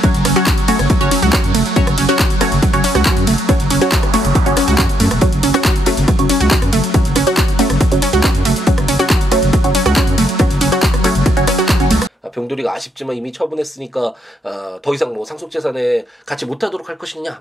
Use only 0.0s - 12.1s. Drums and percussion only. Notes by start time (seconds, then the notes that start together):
0.03 kick, closed hi-hat, ride
0.14 snare, closed hi-hat
0.25 cross-stick, open hi-hat, ride
0.36 closed hi-hat
0.46 kick, snare, clap, closed hi-hat, ride
0.58 closed hi-hat
0.68 snare, open hi-hat, ride
0.79 cross-stick, closed hi-hat
0.90 kick, closed hi-hat, ride
1.01 closed hi-hat
1.11 open hi-hat, ride
1.22 closed hi-hat
1.33 kick, cross-stick, snare, clap, closed hi-hat, ride
1.43 closed hi-hat, ride
1.55 open hi-hat, ride
1.66 snare, closed hi-hat
1.76 kick, closed hi-hat, ride
1.87 cross-stick, closed hi-hat
1.98 open hi-hat, ride
2.09 closed hi-hat
2.19 kick, snare, clap, closed hi-hat, ride
2.30 closed hi-hat
2.41 cross-stick, open hi-hat, ride
2.52 snare, closed hi-hat
2.62 kick, closed hi-hat, ride
2.73 closed hi-hat
2.83 open hi-hat, ride
2.95 cross-stick, closed hi-hat
3.05 kick, snare, clap, closed hi-hat, ride
3.17 closed hi-hat, ride
3.27 open hi-hat, ride
3.38 closed hi-hat
3.49 kick, cross-stick, closed hi-hat, ride
3.59 snare, closed hi-hat
3.70 open hi-hat, ride
3.81 closed hi-hat
3.92 kick, snare, clap, closed hi-hat, ride
4.03 cross-stick, closed hi-hat
4.14 open hi-hat, ride
4.25 closed hi-hat
4.35 kick, closed hi-hat, ride
4.46 closed hi-hat
4.57 cross-stick, open hi-hat, ride
4.68 closed hi-hat
4.78 kick, snare, clap, closed hi-hat, ride
4.89 closed hi-hat, ride
5.00 open hi-hat, ride
5.11 cross-stick, closed hi-hat
5.21 kick, closed hi-hat, ride
5.33 closed hi-hat
5.43 open hi-hat, ride
5.54 cross-stick, closed hi-hat
5.64 kick, snare, clap, closed hi-hat, ride
5.76 closed hi-hat
5.86 open hi-hat, ride
5.97 snare, closed hi-hat
6.08 kick, cross-stick, closed hi-hat, ride
6.19 closed hi-hat
6.29 open hi-hat, ride
6.40 closed hi-hat
6.51 kick, snare, clap, closed hi-hat, ride
6.62 cross-stick, closed hi-hat, ride
6.73 open hi-hat, ride
6.84 closed hi-hat
6.94 kick, closed hi-hat, ride
7.05 snare, closed hi-hat
7.15 cross-stick, open hi-hat, ride
7.27 closed hi-hat
7.37 kick, snare, clap, closed hi-hat, ride
7.48 closed hi-hat
7.59 snare, open hi-hat, ride
7.70 cross-stick, closed hi-hat
7.81 kick, closed hi-hat, ride
7.92 closed hi-hat
8.02 open hi-hat, ride
8.13 closed hi-hat
8.24 kick, cross-stick, snare, clap, closed hi-hat, ride
8.34 closed hi-hat, ride
8.45 open hi-hat, ride
8.56 snare, closed hi-hat
8.66 kick, closed hi-hat, ride
8.78 cross-stick, closed hi-hat
8.88 open hi-hat, ride
8.99 closed hi-hat
9.10 kick, snare, clap, closed hi-hat, ride
9.21 closed hi-hat
9.32 cross-stick, open hi-hat, ride
9.42 snare, closed hi-hat
9.53 kick, closed hi-hat, ride
9.64 closed hi-hat
9.75 open hi-hat, ride
9.86 cross-stick, closed hi-hat
9.96 kick, snare, clap, closed hi-hat, ride
10.07 closed hi-hat, ride
10.18 open hi-hat, ride
10.29 closed hi-hat
10.39 kick, cross-stick, closed hi-hat, ride
10.50 snare, closed hi-hat
10.61 open hi-hat, ride
10.72 closed hi-hat
10.82 kick, snare, clap, closed hi-hat, ride
10.94 cross-stick, closed hi-hat
11.04 open hi-hat, ride
11.15 closed hi-hat
11.26 kick, closed hi-hat, ride
11.37 closed hi-hat
11.47 cross-stick, open hi-hat, ride
11.58 closed hi-hat
11.68 kick, snare, clap, closed hi-hat, ride
11.80 closed hi-hat, ride
11.91 open hi-hat, ride
12.01 cross-stick, snare, closed hi-hat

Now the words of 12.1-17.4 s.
아, 병돌이가 아쉽지만 이미 처분했으니까 어, 더 이상 뭐 상속재산에 갖지 못하도록 할 것이냐?